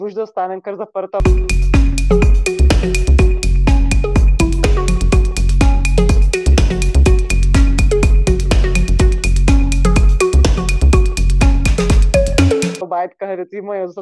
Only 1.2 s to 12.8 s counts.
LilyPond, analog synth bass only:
\new Staff \with { instrumentName = "Analog synth bass" } { \clef bass \time 4/4 \key cis \phrygian \tempo 4 = 124 fis,,16 r16 fis,,8. fis,,4~ fis,,16 r16 cis,16 fis,,8. cis,16 | fis,,16 r16 fis,,8. fis,,4~ fis,,16 fis,,4~ fis,,16 fis,,16 | fis,,16 r16 fis,,8. fis,,4~ fis,,16 r16 cis,16 fis,,8. cis,16 | fis,,16 r16 fis,,8. fis,,4~ fis,,16 fis,,4~ fis,,16 fis,,16 |
fis,,16 r16 fis,,8. fis,,4~ fis,,16 r16 cis,16 fis,,8. cis,16 | fis,,16 r16 fis,,8. fis,,4~ fis,,16 r16 fis,,16 fis,16 r8. | }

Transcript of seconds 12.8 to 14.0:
v bajtkah, recimo, za,